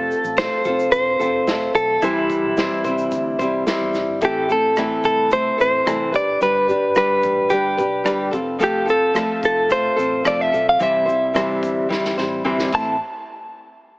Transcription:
Already playing: fingered electric bass F1, nylon-string guitar F3 A3 C4 F4 A4, clean electric guitar A4
0.11 shaker
0.24 fingered electric bass A1, shaker
0.37 nylon-string guitar A3 C4 F4 A4, clean electric guitar C5, snare, shaker
0.65 fingered electric bass F1, nylon-string guitar C4 F4 A4, kick, shaker
0.79 shaker
0.92 fingered electric bass E1, clean electric guitar C5, kick, shaker
1.19 fingered electric bass F1, nylon-string guitar C4 F4 A4, shaker
1.47 nylon-string guitar A3 C4 F4 A4, snare, shaker
1.74 fingered electric bass B1, clean electric guitar A4, shaker
2.02 fingered electric bass C2, nylon-string guitar C3 E3 G3 C4 E4 C5, clean electric guitar E4, kick, shaker
2.30 kick, shaker
2.44 fingered electric bass B1
2.57 nylon-string guitar G3 C4 E4 C5, snare, shaker
2.84 fingered electric bass C2, nylon-string guitar G3 C4 E4 C5, kick, shaker
2.98 shaker
3.11 fingered electric bass D2, kick, shaker
3.39 fingered electric bass C2, nylon-string guitar G3 C4 E4 C5, kick, shaker
3.67 nylon-string guitar G3 C4 E4 C5, snare, shaker
3.81 fingered electric bass E2
3.94 fingered electric bass F1, snare, shaker
4.08 fingered electric bass G1
4.21 fingered electric bass A1, nylon-string guitar A2 E3 A3 C4 E4 A4, clean electric guitar G4, kick, shaker
4.49 nylon-string guitar A3 C4 E4 A4, clean electric guitar A4, shaker
4.76 nylon-string guitar A2 E3 A3 C4 E4 A4, cross-stick, shaker
5.04 fingered electric bass C2, clean electric guitar A4, kick, shaker
5.31 nylon-string guitar A3 C4 E4 A4, clean electric guitar C5, kick, shaker
5.58 fingered electric bass A1, nylon-string guitar A3 C4 E4 A4, clean electric guitar C5, shaker
5.85 fingered electric bass C2, nylon-string guitar A2 E3 A3 C4 E4 A4, cross-stick, shaker
6.12 fingered electric bass G1, nylon-string guitar D4 G4 B4, clean electric guitar D5, kick, cross-stick, shaker
6.40 fingered electric bass G1, nylon-string guitar G3 D4 G4 B4, clean electric guitar B4, shaker
6.68 nylon-string guitar D4 G4 B4, shaker
6.95 nylon-string guitar G3 D4 G4 B4, clean electric guitar B4, cross-stick, shaker
7.23 fingered electric bass A1, kick, shaker
7.50 fingered electric bass G1, nylon-string guitar G3 D4 G4 B4, clean electric guitar G4, kick, shaker
7.77 fingered electric bass B1, nylon-string guitar D4 G4 B4, kick, shaker
8.04 fingered electric bass G1, nylon-string guitar G3 D4 G4 B4, cross-stick, shaker
8.31 fingered electric bass F1, nylon-string guitar C4 F4 A4, kick, shaker
8.59 nylon-string guitar F3 A3 C4 F4 A4, shaker
8.64 clean electric guitar G4
8.85 nylon-string guitar C4 F4 A4, shaker
8.90 clean electric guitar A4
9.14 nylon-string guitar F3 A3 C4 F4 A4, cross-stick, shaker
9.43 fingered electric bass F1, clean electric guitar A4, kick, shaker
9.69 nylon-string guitar A3 C4 F4 A4, clean electric guitar C5, kick, shaker
9.96 fingered electric bass A1, nylon-string guitar C4 F4 A4, shaker
10.24 fingered electric bass F1, nylon-string guitar F3 A3 C4 F4 A4, clean electric guitar D5, cross-stick, shaker
10.41 clean electric guitar E5
10.52 fingered electric bass B1, nylon-string guitar C4 F4 A4, shaker
10.69 clean electric guitar F5
10.79 fingered electric bass C2, nylon-string guitar C3 E3 G3 C4 E4 C5, clean electric guitar E5, kick, shaker
11.06 nylon-string guitar G3 C4 E4 C5, shaker
11.34 nylon-string guitar C3 E3 G3 C4 E4 C5, cross-stick, shaker
11.63 fingered electric bass G1, kick, shaker
11.89 fingered electric bass G1, nylon-string guitar G3 C4 E4 C5, kick, snare
12.04 snare
12.17 fingered electric bass A1, nylon-string guitar G3 C4 E4 C5, snare
12.44 fingered electric bass G1, nylon-string guitar C3 E3 G3 C4 E4 C5
12.59 snare
12.72 fingered electric bass A1, nylon-string guitar A2 E3 A3 C4 E4 C5, clean electric guitar A5, kick, crash

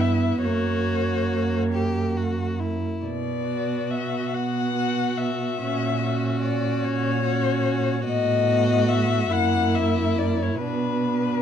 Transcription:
Already playing: cello G2, viola B3, violin E4
0.01 violin E5
0.43 cello F#2, viola A#3, violin F#4 C#5
1.73 violin G4
2.17 violin F#4
2.60 violin E4
3.05 cello B2, violin D5
3.47 viola B3, violin F#4
3.91 violin E5
4.34 cello B2, violin F#5
4.76 viola B3, violin F#4
5.18 violin E5
5.59 cello A#2, viola C#4, violin F#4
6.02 viola C#4, violin F#4
6.42 violin D5
6.84 cello A#2, violin C#5
7.24 viola C#4, violin F#4
8.04 cello A2, viola B3, violin F#4 D#5
8.89 violin E5
9.30 cello F#2, viola A#3, violin E4 F#5
9.75 violin E5
10.19 violin D5
10.42 violin C#5
10.63 cello B2, viola B3, violin D4 B4

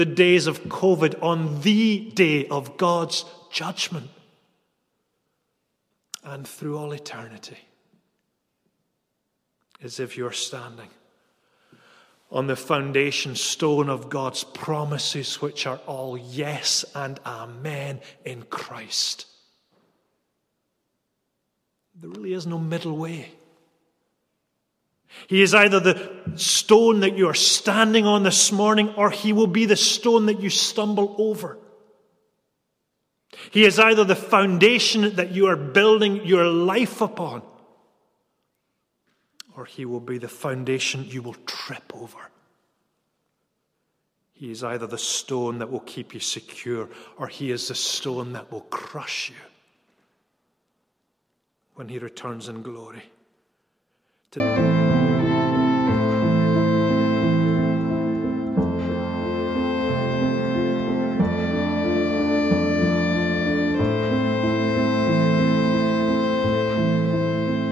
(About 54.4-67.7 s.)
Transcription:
Already playing: felt piano A2 C4 E4, analog synth pad A3 E4 A4, cello C4, violin D5
54.56 felt piano E3, cello A3, violin C5
54.89 felt piano C3, cello B3
55.22 cello C4, felt piano E4, violin A4
55.54 felt piano C4, violin A4
55.87 felt piano A2, cello A3, violin C5
56.22 felt piano E3
56.55 felt piano E4
56.89 felt piano C4
57.22 felt piano E3
57.57 felt piano C4
57.89 felt piano E4
58.23 felt piano C4
58.57 felt piano F2, cello A3, analog synth pad C4 F4 A4, violin C5
58.89 felt piano C4
59.23 felt piano F4
59.55 felt piano C4
59.89 felt piano C3
60.21 felt piano C4
60.55 felt piano F4
60.88 felt piano C4
61.19 felt piano F2, analog synth pad D4, violin D5
61.52 felt piano D4
61.85 felt piano F4
62.19 felt piano D4
62.51 felt piano F2
62.82 felt piano F3
63.14 felt piano F4
63.46 felt piano D4
63.78 felt piano A2, cello A3, analog synth pad C4 E4 A4, violin C5
64.10 felt piano C4
64.43 felt piano E4
64.75 felt piano C4
65.07 felt piano E3
65.39 felt piano C4
65.73 felt piano E4
66.08 felt piano C4
66.43 felt piano A2
66.77 felt piano E3
67.13 felt piano E4
67.47 felt piano C4

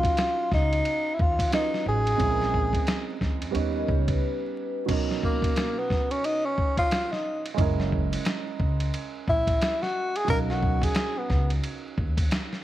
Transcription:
Already playing: grand piano F#3 C#4 D#4 F4 A#4, tenor saxophone F4
0.03 kick, ride
0.17 snare, hi-hat pedal, ride
0.52 upright bass C#2, tenor saxophone D#4, kick, snare
0.73 ride
0.85 ride
1.14 tenor saxophone E4
1.19 upright bass D#2, tenor saxophone F4, kick
1.39 kick, ride
1.51 grand piano F#3 C#4 D#4 F4 B4, tenor saxophone D#4, snare, hi-hat pedal, ride
1.74 snare
1.86 upright bass A1, tenor saxophone G#4
2.07 ride
2.16 upright bass A#1, grand piano G#3 C4 C#4, kick, ride
2.21 grand piano E4 G#4
2.29 grand piano A#4
2.42 snare
2.54 kick
2.73 kick, ride
2.87 snare, hi-hat pedal, ride
3.21 upright bass E2, kick, snare
3.42 ride
3.51 upright bass D#2, grand piano G3 B3 C#4, ride
3.56 grand piano D#4 B4
3.75 vibraphone A#4 D#5
3.87 upright bass C#2, vibraphone G4 C#5, kick
4.08 vibraphone B4, kick, ride
4.86 grand piano B2 F#3 C#4, kick, crash, ride
4.90 grand piano D#4 A#4
5.11 snare
5.23 tenor saxophone A#3, kick
5.42 kick, ride
5.56 snare, hi-hat pedal, ride
5.79 tenor saxophone B3
5.90 kick, snare
6.11 tenor saxophone C#4, ride
6.24 tenor saxophone D#4, ride
6.45 tenor saxophone C#4
6.58 kick
6.77 tenor saxophone F4, kick, ride
6.91 snare, hi-hat pedal, ride
7.12 tenor saxophone D#4, snare
7.46 ride
7.54 upright bass F#1, grand piano G#3 C#4 D#5, kick, ride
7.60 grand piano E4 A#4
7.80 snare
7.92 kick
8.13 ride
8.25 snare, hi-hat pedal, ride
8.60 upright bass C#2, kick
8.80 ride
8.94 ride
9.28 upright bass A#1, tenor saxophone E4, kick
9.47 kick, ride
9.62 snare, hi-hat pedal, ride
9.82 tenor saxophone F#4, snare
10.16 tenor saxophone G#4, ride
10.24 upright bass B1, grand piano F#3 C#4 D#4, kick, ride
10.30 tenor saxophone A#4, grand piano A#4 F5
10.50 tenor saxophone F#4, snare
10.63 kick
10.82 tenor saxophone G#4, kick, ride
10.95 snare, hi-hat pedal, ride
11.18 tenor saxophone B3
11.30 upright bass C#2, kick, snare
11.50 ride
11.64 ride
11.98 upright bass D#2, kick
12.17 kick, ride
12.31 snare, hi-hat pedal, ride
12.53 snare

